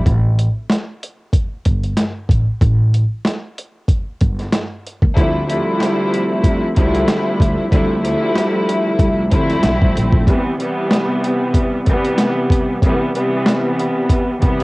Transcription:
0.06 0.47 A1 loud
0.06 kick loud
0.06 closed hi-hat medium
0.39 closed hi-hat medium
0.70 snare loud
0.70 closed hi-hat medium
1.03 closed hi-hat medium
1.33 kick medium
1.33 closed hi-hat loud
1.65 1.92 G1 medium
1.65 kick medium
1.65 closed hi-hat medium
1.84 closed hi-hat medium
1.97 snare loud
1.97 closed hi-hat loud
2.29 2.44 A1 medium
2.29 kick loud
2.29 closed hi-hat medium
2.61 3.02 A1 loud
2.61 kick loud
2.61 closed hi-hat medium
2.94 closed hi-hat medium
3.25 snare loud
3.25 closed hi-hat medium
3.58 closed hi-hat medium
3.88 kick loud
3.88 closed hi-hat loud
4.21 4.47 G1 medium
4.21 kick medium
4.21 closed hi-hat medium
4.39 snare soft
4.39 closed hi-hat medium
4.52 snare loud
4.52 closed hi-hat loud
4.86 closed hi-hat medium
5.02 5.14 D#2 medium
5.02 kick loud
5.15 5.46 D2 loud
5.15 5.57 D2 loud
5.15 5.46 C3 medium
5.15 5.46 F3 medium
5.15 5.46 G3 medium
5.15 5.46 A3 medium
5.15 5.46 E4 loud
5.15 kick loud
5.15 closed hi-hat medium
5.47 6.66 D2 loud
5.47 6.66 C3 loud
5.47 6.67 F3 loud
5.47 6.67 G3 medium
5.47 6.67 A3 medium
5.47 6.67 E4 loud
5.47 closed hi-hat medium
5.80 snare loud
5.80 closed hi-hat medium
6.14 closed hi-hat medium
6.44 kick loud
6.44 closed hi-hat medium
6.76 7.02 C2 medium
6.76 7.65 D2 loud
6.76 7.65 C3 medium
6.76 7.65 F3 loud
6.76 7.65 G3 loud
6.76 7.66 A3 medium
6.76 7.66 E4 loud
6.76 kick medium
6.76 closed hi-hat medium
6.94 closed hi-hat medium
7.08 snare loud
7.08 closed hi-hat loud
7.40 7.55 D2 medium
7.40 kick loud
7.40 closed hi-hat medium
7.72 8.00 D2 medium
7.72 8.13 D2 loud
7.72 8.00 C3 medium
7.72 8.00 F3 medium
7.72 8.01 G3 medium
7.72 8.01 A3 medium
7.72 8.01 E4 loud
7.72 kick loud
7.72 closed hi-hat medium
8.01 9.21 D2 loud
8.01 9.21 C3 medium
8.01 9.21 F3 medium
8.01 9.21 G3 medium
8.01 9.22 A3 medium
8.01 9.22 E4 loud
8.01 closed hi-hat medium
8.35 snare loud
8.35 closed hi-hat medium
8.69 closed hi-hat medium
8.99 9.32 C2 medium
8.99 kick loud
8.99 closed hi-hat medium
9.31 10.20 D2 medium
9.31 9.58 D2 medium
9.31 10.20 F3 medium
9.31 10.20 G3 medium
9.31 10.21 A3 medium
9.31 10.20 C4 medium
9.31 10.21 E4 loud
9.31 kick medium
9.31 closed hi-hat medium
9.50 snare soft
9.50 closed hi-hat medium
9.63 9.89 B1 medium
9.63 snare loud
9.63 closed hi-hat loud
9.82 kick loud
9.95 10.21 A#1 medium
9.95 closed hi-hat medium
10.13 kick loud
10.27 10.57 C3 loud
10.27 10.57 E3 medium
10.27 10.57 G3 medium
10.27 10.57 B3 loud
10.27 kick loud
10.27 closed hi-hat medium
10.59 11.78 C3 loud
10.59 11.78 E3 loud
10.59 11.78 G3 loud
10.59 11.78 B3 loud
10.59 closed hi-hat medium
10.91 snare loud
10.91 closed hi-hat medium
11.24 closed hi-hat medium
11.54 kick medium
11.54 closed hi-hat medium
11.86 12.75 C3 loud
11.86 12.76 E3 medium
11.86 12.76 G3 medium
11.86 12.76 B3 loud
11.86 kick medium
11.86 closed hi-hat medium
12.05 closed hi-hat medium
12.18 snare loud
12.18 closed hi-hat loud
12.50 kick loud
12.50 closed hi-hat medium
12.82 13.12 C3 medium
12.82 13.13 E3 medium
12.82 13.13 G3 loud
12.82 13.13 B3 loud
12.82 kick loud
12.82 closed hi-hat medium
13.13 14.33 C3 loud
13.13 14.33 E3 loud
13.13 14.33 G3 medium
13.13 14.33 B3 loud
13.13 closed hi-hat medium
13.46 snare loud
13.46 closed hi-hat medium
13.80 closed hi-hat medium
14.10 kick medium
14.10 closed hi-hat medium
14.40 14.63 C3 loud
14.40 14.63 E3 medium
14.40 14.63 G3 medium
14.40 14.63 B3 loud
14.40 kick medium
14.40 closed hi-hat medium

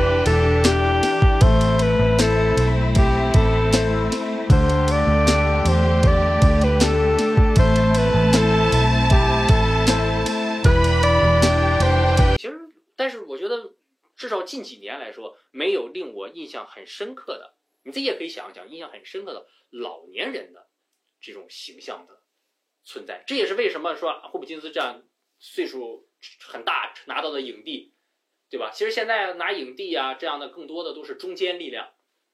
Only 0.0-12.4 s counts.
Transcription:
0.00 0.22 F1 medium
0.00 1.38 E3 medium
0.00 0.65 D4 soft
0.00 1.39 D4 medium
0.00 0.65 E4 soft
0.00 0.66 G4 medium
0.00 1.38 G4 medium
0.00 0.26 B4 loud
0.26 0.99 E1 medium
0.26 0.67 A4 medium
0.26 ride medium
0.64 1.40 D4 medium
0.64 1.40 E4 soft
0.64 1.44 G4 medium
0.64 1.40 G4 medium
0.64 snare loud
0.64 ride medium
1.03 snare soft
1.03 ride medium
1.22 kick loud
1.41 1.95 A1 medium
1.41 10.61 A3 medium
1.41 4.45 A3 medium
1.41 4.46 C4 medium
1.41 4.46 E4 medium
1.41 1.83 C5 loud
1.41 kick loud
1.41 ride medium
1.61 ride soft
1.79 2.22 B4 medium
1.79 ride medium
1.99 2.53 A1 loud
2.18 2.93 E4 medium
2.18 2.93 A4 soft
2.18 2.69 A4 loud
2.18 2.93 C5 medium
2.18 snare medium
2.18 ride medium
2.57 3.30 B1 medium
2.57 ride medium
2.95 3.38 G4 medium
2.95 kick medium
2.95 ride medium
3.34 4.07 A1 medium
3.34 4.12 A4 medium
3.34 kick medium
3.34 ride medium
3.73 4.48 E4 soft
3.73 4.48 A4 soft
3.73 4.48 C5 medium
3.73 snare medium
3.73 ride medium
4.12 snare soft
4.12 ride medium
4.49 5.03 D2 medium
4.49 7.54 D3 medium
4.49 7.53 D3 medium
4.49 7.54 G4 medium
4.49 4.93 C5 medium
4.49 kick loud
4.49 ride medium
4.69 ride soft
4.88 5.59 D5 loud
4.88 ride medium
5.07 5.61 D2 loud
5.27 6.01 D4 medium
5.27 6.01 G4 soft
5.27 6.01 A4 soft
5.27 snare medium
5.27 ride medium
5.59 5.70 D5 medium
5.65 6.38 E2 medium
5.65 6.09 C5 medium
5.65 ride medium
6.03 kick medium
6.03 ride medium
6.07 6.65 D5 loud
6.42 7.15 D2 loud
6.42 kick medium
6.42 ride medium
6.61 6.85 B4 medium
6.61 ride soft
6.80 7.55 D4 soft
6.80 7.55 G4 soft
6.80 7.55 A4 soft
6.80 7.58 A4 medium
6.80 snare loud
6.80 ride medium
7.19 snare soft
7.19 ride medium
7.37 kick loud
7.56 8.11 A1 loud
7.56 10.61 A3 medium
7.56 10.61 C4 medium
7.56 10.62 E4 medium
7.56 7.99 C5 medium
7.56 10.61 A5 loud
7.56 kick loud
7.56 ride medium
7.76 ride soft
7.95 8.38 B4 medium
7.95 ride medium
8.14 8.68 A1 medium
8.33 9.09 E4 soft
8.33 9.09 A4 soft
8.33 8.85 A4 loud
8.33 9.09 C5 medium
8.33 snare medium
8.33 ride medium
8.72 9.45 B1 medium
8.72 ride medium
9.10 9.52 G4 medium
9.10 kick medium
9.10 ride medium
9.49 10.22 A1 medium
9.49 10.27 A4 medium
9.49 kick medium
9.49 ride medium
9.87 10.63 E4 soft
9.87 10.63 A4 soft
9.87 10.63 C5 medium
9.87 snare loud
9.87 ride medium
10.26 snare soft
10.26 ride medium
10.63 11.18 E1 medium
10.63 12.37 E3 medium
10.63 12.37 D4 medium
10.63 12.37 G4 medium
10.63 11.01 B4 loud
10.63 11.41 B5 loud
10.63 kick loud
10.63 ride medium
10.84 ride soft
11.03 11.84 D5 loud
11.03 ride medium
11.22 11.76 E1 medium
11.41 12.16 D4 soft
11.41 12.17 E4 soft
11.41 12.17 G4 medium
11.41 12.37 G5 loud
11.41 snare loud
11.41 ride medium
11.80 12.37 F1 loud
11.80 12.22 C5 loud
11.80 ride medium
12.17 12.37 B4 medium
12.17 kick medium
12.17 ride medium

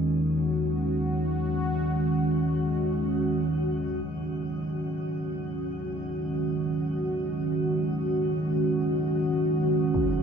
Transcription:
0.00 4.04 D#2 medium
0.00 4.04 D#3 medium
0.00 10.23 D#3 medium
0.00 10.23 G#3 medium
0.00 10.23 C#4 medium
0.00 10.23 F#4 medium
4.05 10.23 D#2 medium
4.05 10.23 D#3 medium
9.94 impact medium

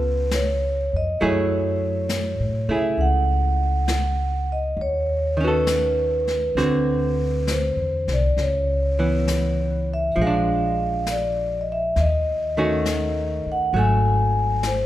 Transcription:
0.00 0.88 C#2 medium
0.00 1.19 B3 soft
0.00 1.21 F4 soft
0.00 1.22 A4 soft
0.00 0.39 B4 medium
0.31 0.96 C#5 medium
0.31 snare soft
0.31 hi-hat pedal soft
0.93 1.19 F2 soft
0.93 1.23 D#5 medium
1.20 2.36 F#2 medium
1.20 4.78 F#3 soft
1.20 2.68 A3 soft
1.20 2.69 E4 soft
1.20 2.70 G#4 soft
1.20 brush sweep soft
1.24 2.77 C#5 medium
2.09 snare soft
2.09 hi-hat pedal soft
2.40 2.67 A2 soft
2.68 2.96 C#3 soft
2.68 4.77 A3 soft
2.68 4.78 E4 soft
2.68 4.79 G#4 soft
2.74 3.01 E5 medium
2.98 4.73 C#2 medium
2.98 4.55 F#5 medium
2.98 brush sweep soft
3.88 snare soft
3.88 hi-hat pedal soft
4.52 4.79 D#5 medium
4.77 6.52 D#2 medium
4.77 brush sweep soft
4.81 5.37 C#5 medium
5.37 6.56 D#3 soft
5.37 6.57 C#4 soft
5.43 6.56 F#4 soft
5.43 7.55 B4 medium
5.48 6.61 A4 soft
5.67 snare soft
5.67 hi-hat pedal soft
6.27 snare soft
6.55 7.72 D2 medium
6.55 8.38 D3 soft
6.55 8.38 C4 soft
6.55 8.38 F#4 soft
6.55 brush sweep soft
6.55 snare soft
7.47 8.13 C5 medium
7.47 snare soft
7.47 hi-hat pedal soft
7.76 8.05 E2 soft
8.07 8.35 C2 soft
8.07 snare soft
8.13 8.40 D5 medium
8.37 10.13 C#2 medium
8.37 brush sweep soft
8.37 snare soft
8.42 9.88 C#5 medium
8.99 10.15 E3 soft
8.99 10.17 B3 soft
9.28 snare soft
9.28 hi-hat pedal soft
9.94 10.20 E5 medium
10.16 11.91 A#1 medium
10.16 11.95 F3 soft
10.16 brush sweep soft
10.22 11.98 G#3 soft
10.22 11.11 F5 medium
10.27 12.01 D4 soft
11.06 snare soft
11.06 hi-hat pedal soft
11.11 11.62 D5 medium
11.61 11.69 D#5 soft
11.72 11.99 E5 medium
11.96 13.43 D#2 medium
11.96 brush sweep soft
11.96 snare soft
12.00 13.53 D#5 medium
12.57 13.73 D#3 soft
12.57 13.75 A3 soft
12.57 13.75 C#4 soft
12.57 13.75 F#4 soft
12.86 snare soft
12.86 hi-hat pedal soft
13.46 muted upright bass stroke soft
13.52 13.78 F#5 medium
13.73 14.85 G#1 medium
13.73 14.85 F#3 soft
13.73 14.85 A3 soft
13.73 brush sweep soft
13.78 14.68 G#5 medium
14.63 14.85 C5 medium
14.63 snare soft
14.63 hi-hat pedal soft

